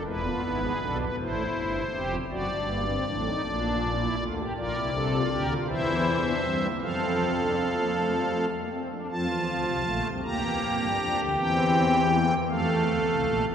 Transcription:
0.05 E1 E2 G#3 E4 B4
0.24 B3 F4
0.43 G#1 G#2 E4
0.63 G#4
0.82 B1 B2 D4 A4
1.00 B4
1.19 A1 A2 E4 C5
1.57 G1 G2
1.94 F1 F2 G4
2.31 F#1 F#2 F#4 D5
2.50 G1 G2 D4
2.68 A#3
2.88 C4
3.07 A1 A2 D4
3.26 D#4
3.43 A#1 A#2 D4
4.00 E4
4.19 D2 D3 F4
4.38 G4
4.57 A#1 A#2 F4 A#4 D5
4.74 C2 C3 E4
4.94 D4 A4
5.13 F4
5.31 D2 D3 G4 A#4
5.51 F4
5.68 E2 E3 E4 C5 E5
6.25 D4
6.44 G2 G3 C4
6.62 A#3
6.81 F2 F3 C4 A4 F5
7.39 D4
7.58 C4
7.78 A#3
7.96 A3
8.15 G3
8.34 A3
8.54 A#3
8.72 C4
8.91 D4
9.10 F2 F3 C4 F4 A5
9.28 E2 E3 F3
9.47 D2 D3
9.66 C2 C3
9.84 A#1 A#2 A3
10.03 C2 C3
10.23 D2 D3 A#3 G4 A#5
10.42 E2 E3
10.61 F2 F3
10.80 G2 G3
10.99 F2 F3 D4
11.19 D2 D3
11.38 E2 E3 C4 G5
12.13 A#3
12.49 F2 F3 A3 A4 F5
12.68 E2 E3
12.87 D2 D3
13.08 C2 C3
13.25 A#1 A#2
13.44 A1 A2

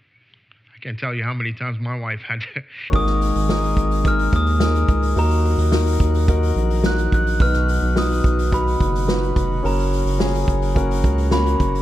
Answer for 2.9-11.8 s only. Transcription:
Already playing: A#3
2.92 G#1 G#2 D#3 G#3 D#4 G#4 A#4 D#6, kick, open hi-hat
3.07 snare, open hi-hat
3.21 hi-hat pedal, open hi-hat
3.35 G#1, hi-hat pedal, open hi-hat
3.49 D#4 G#4 A#4 D#6, snare, hi-hat pedal, open hi-hat
3.63 hi-hat pedal, open hi-hat
3.76 G#1, kick, hi-hat pedal, open hi-hat
3.91 hi-hat pedal, open hi-hat
4.04 D#4 G#4 A#4 F6, kick, hi-hat pedal, open hi-hat
4.19 hi-hat pedal, open hi-hat
4.32 D#2 D#6, kick, hi-hat pedal, open hi-hat
4.46 hi-hat pedal, open hi-hat
4.60 D#4 G#4 A#4 D#6, snare, hi-hat pedal, open hi-hat
4.75 hi-hat pedal, open hi-hat
4.88 C#2, kick, hi-hat pedal, open hi-hat
5.02 hi-hat pedal, open hi-hat
5.16 D#2 D#3 F#3 A#3 D#4 F#4 A#4 A#5, hi-hat pedal, open hi-hat
5.30 hi-hat pedal, open hi-hat
5.44 hi-hat pedal, open hi-hat
5.58 D#2, hi-hat pedal, open hi-hat
5.72 D#4 F#4 A#4, snare, hi-hat pedal, open hi-hat
5.86 hi-hat pedal, open hi-hat
6.00 D#2, kick, hi-hat pedal, open hi-hat
6.14 hi-hat pedal, open hi-hat
6.27 D#4 F#4 A#4, kick, hi-hat pedal, open hi-hat
6.42 hi-hat pedal, open hi-hat
6.56 A#1, hi-hat pedal, open hi-hat
6.70 hi-hat pedal, open hi-hat
6.84 D#4 F#4 A#4 F#6, snare, hi-hat pedal, open hi-hat
6.98 hi-hat pedal, open hi-hat
7.12 A#1 F#6, kick, hi-hat pedal, open hi-hat
7.26 hi-hat pedal, open hi-hat
7.40 B1 B2 B3 D#4 F#4 B4 F6, kick, hi-hat pedal, open hi-hat
7.53 snare, hi-hat pedal
7.68 hi-hat pedal, open hi-hat
7.82 B1, open hi-hat
7.95 D#4 F#4 B4 D#6, snare, hi-hat pedal, open hi-hat
8.10 hi-hat pedal, open hi-hat
8.24 B1, kick, hi-hat pedal, open hi-hat
8.38 hi-hat pedal, open hi-hat
8.52 D#4 F#4 B4 B5, kick, hi-hat pedal, open hi-hat
8.67 hi-hat pedal, open hi-hat
8.80 F#1, kick, hi-hat pedal, open hi-hat
8.95 hi-hat pedal, open hi-hat
9.07 D#4 F#4 B4, snare, hi-hat pedal, open hi-hat
9.23 hi-hat pedal
9.36 F1, kick, hi-hat pedal, open hi-hat
9.51 open hi-hat
9.63 F#1 C#3 F#3 A#3 C#4 F#4 A#4 A#5, hi-hat pedal, open hi-hat
9.79 hi-hat pedal, open hi-hat
9.93 hi-hat pedal, open hi-hat
10.05 F#1, hi-hat pedal, open hi-hat
10.19 C#4 F#4 G#4, snare, hi-hat pedal, open hi-hat
10.34 hi-hat pedal, open hi-hat
10.48 F#1, kick, hi-hat pedal, open hi-hat
10.62 hi-hat pedal, open hi-hat
10.75 C#4 F#4 A#4, kick, hi-hat pedal, open hi-hat
10.91 hi-hat pedal, open hi-hat
11.04 C#2, kick, hi-hat pedal, open hi-hat
11.18 hi-hat pedal, open hi-hat
11.31 A#3 C#4 F#4 B5, snare, hi-hat pedal, open hi-hat
11.46 hi-hat pedal, open hi-hat
11.60 F#1, kick, hi-hat pedal, open hi-hat
11.74 hi-hat pedal, open hi-hat

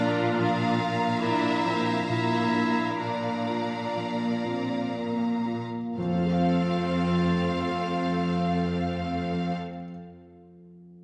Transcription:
Already playing: A#2 F3 A#3 D4 A#4 D5 F5 A#5
0.00 F4
0.39 F3 A#3 D4 F4 F5 A#5
0.80 A#3
1.21 D4 E4 A#4 E5
1.65 F3 C4
2.07 A#2 A#3 E4 E5
2.54 D4
2.99 A#3 D4 A#4 D5 F5 A#5
3.47 A#3 F4
3.95 F3 A#3
4.44 C4 F4
4.93 A#3 A#4
5.45 A#3 F4
5.96 F2 A3 C4 F4 A4 C5 F5
6.04 F3
6.11 C4
6.18 F4
6.26 A4
6.32 F5

